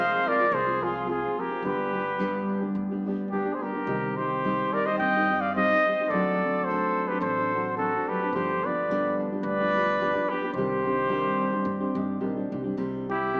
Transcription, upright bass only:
0.00 0.13 F1 medium
0.52 1.24 C2 medium
1.63 2.36 G1 medium
2.75 3.48 D2 medium
3.87 4.60 C2 medium
4.99 5.72 G2 medium
6.10 6.83 D2 medium
7.21 7.94 A1 medium
8.33 9.05 G1 medium
9.43 10.15 D2 medium
10.54 11.26 C2 medium
11.65 11.85 G2 medium
11.95 12.19 G1 medium
12.21 12.49 A#1 medium
12.52 12.75 C2 medium
12.77 13.39 C2 medium

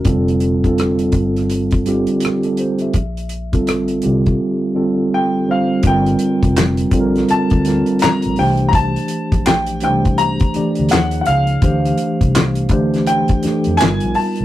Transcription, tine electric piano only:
0.05 0.51 D3 medium
0.05 0.51 G3 medium
0.05 0.52 C4 medium
0.05 0.52 F4 medium
0.05 0.52 A4 loud
0.64 1.66 D3 medium
0.64 1.66 G3 medium
0.64 1.67 C4 medium
0.64 1.67 F4 medium
0.64 1.67 A4 medium
1.85 2.94 D3 medium
1.85 2.94 G3 medium
1.85 2.94 C4 medium
1.85 2.95 F4 medium
1.85 2.21 G4 medium
2.22 2.43 G4 medium
2.45 2.58 A4 medium
2.59 2.80 C5 medium
2.82 3.15 E5 medium
3.52 3.95 D3 medium
3.52 3.95 G3 medium
3.52 3.95 C4 medium
3.52 3.96 F4 medium
3.52 3.96 A4 medium
4.02 4.65 D3 medium
4.02 4.65 G3 medium
4.02 4.65 C4 medium
4.02 4.65 F4 medium
4.02 4.66 G4 medium
4.74 5.37 D3 medium
4.74 5.37 G3 medium
4.74 5.37 C4 medium
4.74 5.38 F4 medium
4.74 5.38 A4 medium
5.48 5.79 D3 medium
5.48 5.79 G3 medium
5.48 5.79 C4 medium
5.48 5.79 F4 medium
5.48 5.79 C5 medium
5.84 6.76 D3 medium
5.84 6.76 G3 medium
5.84 6.77 C4 medium
5.84 6.77 F4 medium
5.84 6.77 A#4 medium
6.92 7.54 D3 medium
6.92 7.54 G3 medium
6.92 7.55 C4 medium
6.92 7.55 F4 medium
6.92 7.01 A4 medium
7.00 7.58 A#4 medium
7.64 8.36 D3 medium
7.64 8.37 G3 medium
7.64 8.37 C4 medium
7.64 8.37 F4 medium
7.64 8.37 A#4 medium
8.36 9.57 E3 medium
8.36 9.57 A3 medium
8.36 9.58 D4 medium
8.36 9.58 G4 medium
8.36 9.58 C5 medium
9.81 10.43 E3 medium
9.81 10.44 A3 medium
9.81 10.44 D4 medium
9.81 10.44 G4 medium
9.81 10.44 C5 medium
10.54 10.90 E3 medium
10.54 10.90 A3 medium
10.54 10.90 D4 medium
10.54 10.91 G4 medium
10.54 10.91 D5 medium
10.89 11.52 F3 medium
10.89 11.52 A#3 medium
10.89 11.52 D#4 medium
10.89 11.52 G#4 medium
10.89 10.98 C5 medium
10.98 11.56 C#5 medium
11.62 12.55 E3 medium
11.62 12.55 A3 medium
11.62 12.55 D4 medium
11.62 12.55 G4 medium
11.62 12.56 C5 medium
12.71 13.33 E3 medium
12.71 13.33 A3 medium
12.71 13.33 D4 medium
12.71 13.33 G4 medium
12.71 13.34 C5 medium
13.43 13.79 E3 medium
13.43 13.79 A3 medium
13.43 13.79 D4 medium
13.43 13.80 G4 medium
13.43 13.80 A4 medium
13.79 14.41 G3 medium
13.79 14.42 B3 medium
13.79 14.42 D#4 medium
13.79 14.42 F4 medium

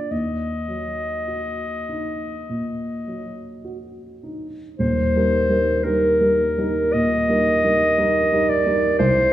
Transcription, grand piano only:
0.00 0.14 A#2 soft
0.00 0.14 D4 soft
0.00 0.14 F4 soft
0.11 2.45 D#2 soft
0.68 1.64 F#3 soft
1.28 2.25 F#4 soft
1.89 2.84 D#4 soft
2.49 3.42 A#2 soft
3.07 4.00 F#3 soft
3.65 4.58 F#4 soft
4.23 4.80 D#4 soft
4.79 5.14 D#1 soft
4.79 5.14 D#2 soft
5.16 5.47 G3 soft
5.16 5.47 D#4 soft
5.16 5.47 A#4 soft
5.50 5.81 G3 soft
5.50 5.81 D#4 soft
5.50 5.81 A#4 soft
5.85 6.16 G3 soft
5.85 6.16 D#4 soft
5.85 6.17 A#4 soft
6.21 6.54 G3 soft
6.21 6.54 D#4 soft
6.21 6.54 A#4 soft
6.58 6.90 G3 soft
6.58 6.91 D#4 soft
6.58 6.91 A#4 soft
6.94 7.28 A#2 soft
7.29 7.60 G3 soft
7.29 7.60 D#4 soft
7.29 7.60 A#4 soft
7.64 7.95 G3 soft
7.64 7.95 D#4 soft
7.64 7.95 A#4 soft
7.98 8.29 G3 soft
7.98 8.29 D#4 soft
7.98 8.29 A#4 soft
8.33 8.63 G3 soft
8.33 8.63 D#4 soft
8.33 8.63 A#4 soft
8.66 8.96 G3 soft
8.66 8.96 D#4 soft
8.66 8.97 A#4 soft
8.99 9.31 C2 medium

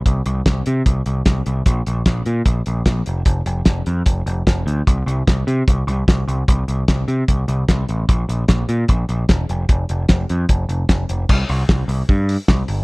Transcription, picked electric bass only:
0.06 0.21 C2 medium
0.26 0.41 C2 medium
0.46 0.61 C2 medium
0.67 0.81 C3 medium
0.86 1.01 C2 medium
1.06 1.21 C2 medium
1.26 1.41 C2 medium
1.47 1.61 C2 medium
1.66 1.81 A#1 medium
1.87 2.02 A#1 medium
2.06 2.21 A#1 medium
2.26 2.41 A#2 medium
2.46 2.61 A#1 medium
2.67 2.82 A#1 medium
2.86 3.01 A#1 medium
3.07 3.22 F1 medium
3.26 3.41 F1 medium
3.46 3.61 F1 medium
3.66 3.81 F1 medium
3.87 4.02 F2 medium
4.06 4.21 F1 medium
4.26 4.41 F1 medium
4.47 4.62 F1 medium
4.66 4.81 D2 medium
4.87 5.02 C2 medium
5.06 5.22 C2 medium
5.28 5.42 C2 medium
5.47 5.62 C3 medium
5.68 5.82 C2 medium
5.87 6.02 C2 medium
6.08 6.23 C2 medium
6.28 6.43 C2 medium
6.48 6.63 C2 medium
6.68 6.83 C2 medium
6.89 7.03 C2 medium
7.08 7.23 C3 medium
7.29 7.43 C2 medium
7.48 7.63 C2 medium
7.69 7.83 C2 medium
7.89 8.04 A1 medium
8.09 8.24 A#1 medium
8.29 8.44 A#1 medium
8.49 8.64 A#1 medium
8.69 8.84 A#2 medium
8.89 9.04 A#1 medium
9.09 9.24 A#1 medium
9.29 9.44 E1 medium
9.50 9.64 F1 medium
9.69 9.84 F1 medium
9.90 10.04 F1 medium
10.10 10.24 F1 medium
10.30 10.44 F2 medium
10.50 10.64 F1 medium
10.69 10.84 F1 medium
10.89 11.04 F1 medium
11.10 11.24 F1 medium
11.30 11.43 C2 loud
11.50 11.63 C2 medium
11.69 11.82 C2 medium
11.88 12.02 C2 medium
12.09 12.36 G2 medium
12.49 12.62 C2 medium
12.69 12.82 G1 medium

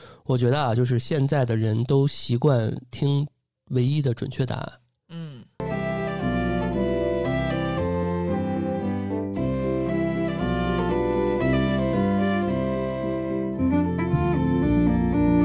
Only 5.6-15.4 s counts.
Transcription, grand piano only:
5.60 6.24 C2 soft
5.60 5.72 G4 soft
5.60 5.72 E5 soft
5.72 5.94 G3 soft
5.72 5.94 G4 soft
5.72 5.94 E5 soft
5.97 6.20 G4 soft
5.97 6.20 E5 soft
6.22 6.47 B1 soft
6.48 6.72 F4 soft
6.48 6.72 D5 soft
6.75 6.98 G3 soft
6.75 6.98 F4 soft
6.75 6.98 D5 soft
7.00 7.23 F4 soft
7.00 7.23 D5 soft
7.25 7.50 C2 soft
7.51 7.74 E4 soft
7.51 7.75 C5 soft
7.77 8.02 F2 soft
8.02 8.26 F4 soft
8.02 8.26 C5 soft
8.29 8.55 G2 soft
8.55 8.79 E4 soft
8.55 8.79 C5 soft
8.82 9.08 G2 soft
9.10 9.34 D4 soft
9.10 9.34 B4 soft
9.37 9.62 C2 soft
9.63 9.86 E4 soft
9.63 9.86 G4 soft
9.89 10.12 G3 soft
9.89 10.12 E4 soft
9.89 10.13 G4 soft
10.15 10.38 E4 soft
10.15 10.38 G4 soft
10.40 10.65 B1 soft
10.65 10.88 F4 soft
10.65 10.88 G4 soft
10.91 11.14 G3 soft
10.91 11.13 F4 soft
10.91 11.14 G4 soft
11.16 11.39 F4 soft
11.16 11.39 G4 soft
11.41 11.66 C2 soft
11.67 11.91 E4 soft
11.67 11.91 G4 soft
11.93 12.19 G2 soft
12.20 12.45 F4 soft
12.20 12.45 G4 soft
12.47 12.74 C2 soft
12.75 13.00 E4 soft
12.75 13.00 G4 soft
13.03 13.28 G3 soft
13.03 13.28 E4 soft
13.03 13.28 G4 soft
13.30 13.55 E4 soft
13.30 13.55 G4 soft
13.58 14.09 F2 soft
13.72 13.93 F3 soft
13.87 14.07 C3 soft
13.99 14.11 F4 soft
14.13 14.62 D2 soft
14.24 14.45 F3 soft
14.39 14.59 A2 soft
14.52 14.64 F4 soft
14.64 15.13 A#1 soft
14.77 14.97 F3 soft
14.89 15.10 F2 soft
15.02 15.23 F4 soft
15.14 15.45 A#1 soft
15.27 15.45 F3 soft
15.41 15.45 F2 soft

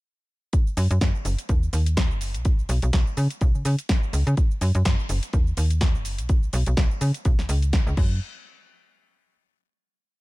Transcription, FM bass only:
0.77 0.88 F#2 loud
0.91 0.99 F#2 medium
1.01 1.12 F#2 loud
1.25 1.36 F#1 medium
1.49 1.68 D#2 medium
1.73 2.12 D#2 medium
2.10 2.36 F#1 loud
2.35 2.65 B1 loud
2.69 2.80 B1 loud
2.83 2.91 B1 medium
2.93 3.04 B1 medium
3.17 3.28 C#3 medium
3.41 3.52 B1 medium
3.55 3.63 C#3 soft
3.65 3.76 C#3 loud
4.13 4.24 C#2 medium
4.27 4.35 C#3 medium
4.61 4.72 F#2 loud
4.75 4.83 F#2 medium
4.86 4.96 F#2 loud
5.09 5.20 F#1 medium
5.33 5.53 D#2 medium
5.57 5.96 D#2 medium
5.95 6.20 F#1 loud
6.19 6.49 B1 loud
6.53 6.64 B1 loud
6.67 6.75 B1 medium
6.77 6.88 B1 medium
7.01 7.12 C#3 medium
7.25 7.36 B1 loud
7.39 7.47 C#2 soft
7.49 7.82 C#2 loud
7.87 7.95 C#2 loud
7.97 8.20 F#2 loud

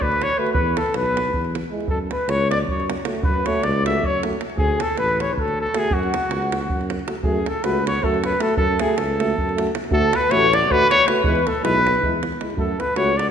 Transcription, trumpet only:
0.02 0.24 B4 loud
0.23 0.40 C#5 loud
0.38 0.52 B4 medium
0.53 0.79 B4 loud
0.77 0.94 A4 medium
0.97 1.44 B4 medium
1.89 1.99 A4 medium
2.12 2.31 B4 medium
2.29 2.50 C#5 loud
2.51 2.59 D5 loud
2.69 2.88 C#5 medium
3.24 3.48 B4 medium
3.46 3.65 C#5 medium
3.64 3.86 D5 loud
3.87 4.07 E5 loud
4.05 4.24 C#5 loud
4.58 4.83 G#4 medium
4.82 4.98 A4 loud
4.99 5.23 B4 loud
5.22 5.35 C#5 medium
5.34 5.41 B4 medium
5.40 5.58 A4 loud
5.61 5.79 A4 loud
5.78 5.95 G#4 loud
5.93 6.92 F#4 medium
7.24 7.50 G#4 medium
7.48 7.65 A4 medium
7.64 7.86 B4 medium
7.87 8.05 C#5 loud
8.04 8.24 A4 medium
8.25 8.43 B4 loud
8.42 8.56 A4 medium
8.57 8.82 A4 loud
8.81 9.00 G#4 medium
8.98 9.74 A4 medium
9.93 10.17 A4 loud
10.16 10.33 B4 loud
10.31 10.55 C#5 loud
10.54 10.73 D5 loud
10.71 10.90 B4 loud
10.90 11.09 C#5 loud
11.07 11.24 B4 loud
11.25 11.49 B4 medium
11.48 11.63 A4 medium
11.64 12.12 B4 loud
12.59 12.82 A4 medium
12.80 12.96 B4 medium
12.96 13.18 C#5 loud
13.17 13.29 D5 loud

